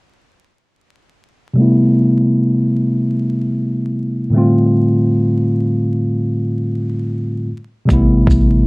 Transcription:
1.54 4.28 C3 medium
1.54 4.29 G3 medium
1.54 4.30 A3 medium
1.59 4.31 B3 medium
1.59 4.32 E4 medium
4.30 7.44 A2 medium
4.30 7.44 D3 medium
4.30 7.45 G3 medium
4.35 7.46 A3 medium
4.35 7.47 C4 medium
4.35 7.48 F4 medium
7.85 8.66 C3 medium
7.85 8.66 G3 medium
7.85 8.66 A3 medium
7.85 kick loud
7.89 8.66 A1 loud
7.89 8.66 B3 medium
7.89 8.66 E4 medium
7.89 closed hi-hat medium
8.27 kick medium
8.27 shaker medium

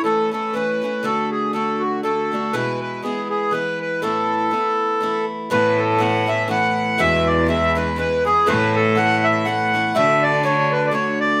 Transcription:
0.04 0.30 E3 medium
0.04 0.31 A3 medium
0.04 0.33 C#4 medium
0.04 0.34 E4 medium
0.04 0.30 A4 medium
0.31 0.52 E3 soft
0.31 0.53 A3 medium
0.31 0.54 C#4 medium
0.31 0.55 E4 medium
0.31 0.55 A4 medium
0.53 0.80 E3 medium
0.53 0.81 A3 medium
0.53 0.83 C#4 medium
0.53 0.83 E4 medium
0.53 1.06 B4 medium
0.82 1.02 E3 soft
0.82 1.02 A3 soft
0.82 1.04 C#4 medium
0.82 1.05 E4 medium
1.03 1.52 D3 medium
1.03 1.53 A3 medium
1.03 1.54 D4 medium
1.03 1.54 F#4 medium
1.03 1.30 A4 medium
1.31 1.52 G#4 medium
1.53 2.02 D3 medium
1.53 2.03 A3 medium
1.53 2.04 D4 medium
1.53 2.04 F#4 medium
1.53 1.82 A4 medium
1.80 2.01 F#4 medium
2.03 2.31 D3 medium
2.03 2.32 A3 medium
2.03 2.32 D4 medium
2.03 2.33 F#4 medium
2.03 2.55 A4 medium
2.32 2.53 D3 soft
2.32 2.54 A3 medium
2.32 2.54 D4 medium
2.32 2.54 F#4 soft
2.53 3.03 E2 medium
2.53 3.03 B2 medium
2.53 3.02 E3 medium
2.53 3.02 G#3 medium
2.53 3.04 B3 medium
2.53 3.05 E4 medium
2.53 2.80 B4 medium
2.81 3.01 B4 medium
3.02 3.51 E3 medium
3.02 3.51 G#3 medium
3.02 3.53 B3 medium
3.02 3.54 E4 medium
3.02 3.28 G#4 medium
3.29 3.53 G#4 medium
3.51 4.02 E3 medium
3.51 4.02 G#3 medium
3.51 4.03 B3 medium
3.51 4.04 E4 medium
3.51 3.79 B4 medium
3.81 4.01 B4 medium
4.02 4.52 A2 medium
4.02 4.50 E3 medium
4.02 4.51 A3 medium
4.02 4.52 B3 medium
4.02 4.53 E4 medium
4.02 5.26 A4 medium
4.51 5.00 E3 medium
4.51 5.01 A3 medium
4.51 5.02 B3 medium
4.51 5.03 E4 medium
5.01 5.51 E3 medium
5.01 5.50 A3 medium
5.01 5.51 B3 medium
5.01 5.52 E4 medium
5.50 6.00 A2 medium
5.50 6.82 A2 loud
5.50 5.98 E3 medium
5.50 5.99 A3 medium
5.50 6.00 B3 medium
5.50 6.01 E4 medium
5.50 5.80 B4 medium
5.78 6.01 A4 medium
5.98 6.25 E3 medium
5.98 6.26 A3 medium
5.98 6.27 B3 medium
5.98 6.28 E4 medium
5.98 6.29 F#5 medium
6.26 6.47 E3 medium
6.26 6.48 A3 medium
6.26 6.49 B3 medium
6.26 6.50 E4 medium
6.26 6.48 E5 medium
6.48 6.99 E3 medium
6.48 6.99 A3 medium
6.48 7.00 B3 medium
6.48 7.00 E4 medium
6.48 7.01 F#5 medium
6.98 8.30 E2 loud
6.98 7.48 E2 medium
6.98 7.48 B2 medium
6.98 7.46 E3 loud
6.98 7.47 G#3 medium
6.98 7.48 B3 medium
6.98 7.50 E4 medium
6.98 7.28 E5 loud
7.27 7.47 D5 medium
7.46 7.74 E3 medium
7.46 7.75 G#3 medium
7.46 7.76 B3 medium
7.46 7.77 E4 medium
7.46 7.77 E5 loud
7.75 7.95 E3 medium
7.75 7.97 G#3 medium
7.75 7.98 B3 medium
7.75 7.98 E4 medium
7.75 7.97 B4 medium
7.96 8.24 E3 medium
7.96 8.25 G#3 medium
7.96 8.26 B3 medium
7.96 8.26 E4 medium
7.96 8.24 B4 loud
8.25 8.46 E3 medium
8.25 8.47 G#3 medium
8.25 8.47 B3 medium
8.25 8.47 E4 medium
8.25 8.48 G#4 loud
8.46 8.96 A2 medium
8.46 9.78 A2 loud
8.46 8.94 E3 medium
8.46 8.97 A3 medium
8.46 8.97 B3 medium
8.46 8.97 E4 loud
8.46 8.76 B4 loud
8.76 8.97 A4 loud
8.95 9.44 E3 medium
8.95 9.46 A3 medium
8.95 9.46 B3 medium
8.95 9.47 E4 medium
8.95 9.25 F#5 loud
9.24 9.46 E5 medium
9.45 9.72 E3 medium
9.45 9.73 A3 medium
9.45 9.74 B3 medium
9.45 9.75 E4 medium
9.45 9.96 F#5 loud
9.74 9.94 E3 medium
9.74 9.94 A3 medium
9.74 9.96 B3 medium
9.74 9.96 E4 medium
9.95 10.42 D3 medium
9.95 11.26 D3 loud
9.95 10.44 A3 loud
9.95 10.44 D4 medium
9.95 10.45 F#4 medium
9.95 10.23 E5 loud
10.23 10.45 D5 loud
10.43 10.90 D3 medium
10.43 10.91 A3 medium
10.43 10.92 D4 medium
10.43 10.93 F#4 medium
10.43 10.73 C#5 medium
10.72 10.88 B4 medium
10.87 10.93 D5 medium
10.91 11.40 D3 medium
10.91 11.40 A3 medium
10.91 11.40 D4 medium
10.91 11.40 F#4 medium
10.91 11.19 C#5 medium
11.20 11.40 D5 medium

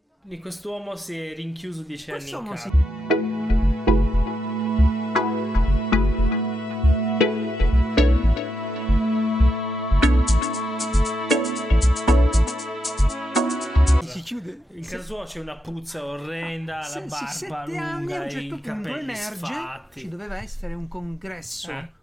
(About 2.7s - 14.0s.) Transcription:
2.70 2.81 C#2 medium
2.70 3.07 A3 medium
2.70 13.06 A3 medium
2.70 3.07 E4 medium
2.70 3.08 F#4 medium
2.70 8.99 F#4 medium
2.70 3.08 G#4 medium
2.70 3.08 B4 medium
2.70 9.43 B4 medium
2.70 13.06 E5 medium
2.70 4.87 G#5 medium
2.70 7.68 B5 medium
3.10 3.84 A3 medium
3.10 3.84 E4 medium
3.10 3.84 F#4 medium
3.10 3.85 G#4 medium
3.10 3.85 B4 loud
3.34 9.54 E5 medium
3.50 3.58 E1 loud
3.62 3.70 F#1 medium
3.87 4.05 F#1 loud
3.87 5.12 A3 medium
3.87 5.13 E4 medium
3.87 5.13 F#4 medium
3.87 5.13 G#4 medium
3.87 5.13 B4 medium
4.13 4.21 E1 loud
4.78 4.86 C#2 medium
4.90 7.69 F#5 medium
5.15 5.89 A3 medium
5.15 5.89 E4 medium
5.15 5.90 F#4 medium
5.15 5.90 G#4 medium
5.15 5.90 B4 loud
5.55 5.63 E1 loud
5.67 5.75 F#1 medium
5.92 6.10 F#1 loud
5.92 7.18 A3 medium
5.92 7.18 E4 medium
5.92 7.18 F#4 medium
5.92 7.18 G#4 medium
5.92 7.18 B4 loud
6.18 6.27 E1 loud
6.83 6.91 C#2 medium
7.20 7.70 A3 medium
7.20 7.70 E4 medium
7.20 7.70 F#4 medium
7.20 7.70 G#4 medium
7.20 7.71 B4 loud
7.60 7.68 E1 loud
7.72 7.80 B1 medium
7.72 14.01 E4 medium
7.72 13.06 C#6 medium
7.97 8.15 B1 loud
7.97 9.23 B3 medium
7.97 9.23 D4 medium
7.97 9.23 E4 medium
7.97 9.23 A4 medium
7.97 9.23 C#5 loud
8.23 8.32 A1 loud
8.51 13.10 A4 medium
8.88 8.96 F#1 medium
9.40 9.47 B1 medium
9.91 9.99 F#1 medium
10.02 10.20 B1 loud
10.02 11.28 B3 medium
10.02 11.28 D4 medium
10.02 11.28 E4 medium
10.02 11.28 A4 medium
10.02 11.28 C#5 loud
10.02 shaker soft
10.28 10.37 A1 loud
10.28 shaker loud
10.43 shaker medium
10.54 shaker soft
10.80 shaker medium
10.93 11.01 F#1 medium
10.93 shaker medium
11.05 shaker soft
11.30 12.05 B3 medium
11.30 12.05 D4 medium
11.30 12.05 E4 medium
11.30 12.05 A4 medium
11.30 12.05 C#5 loud
11.30 shaker medium
11.45 shaker medium
11.56 shaker soft
11.70 11.78 A1 loud
11.82 11.91 B1 medium
11.82 shaker medium
11.96 shaker medium
12.07 12.26 B1 loud
12.07 13.09 B3 medium
12.07 13.09 D4 medium
12.07 13.09 E4 medium
12.07 13.09 A4 medium
12.07 13.09 C#5 loud
12.07 shaker soft
12.33 12.42 A1 loud
12.33 shaker medium
12.48 shaker medium
12.59 shaker soft
12.85 shaker loud
12.98 13.06 F#1 medium
12.98 shaker soft
13.09 14.01 C#4 medium
13.09 14.01 B4 medium
13.09 14.01 F#5 medium
13.09 14.01 D#6 medium
13.09 14.01 E6 medium
13.09 shaker soft
13.34 14.01 B3 medium
13.34 14.01 D#4 medium
13.34 14.01 E4 medium
13.34 14.01 F#4 medium
13.34 14.01 C#5 loud
13.34 shaker medium
13.50 shaker soft
13.61 shaker soft
13.75 13.83 C#2 loud
13.87 13.96 C#2 medium
13.87 14.01 B4 medium
13.87 shaker medium

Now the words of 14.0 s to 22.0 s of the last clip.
si, si chiude. In casa sua c'è una puzza orrenda, Se- la barba lunga, anni a un certo i punto capelli emerge sfatti. ci doveva essere un congresso Eh.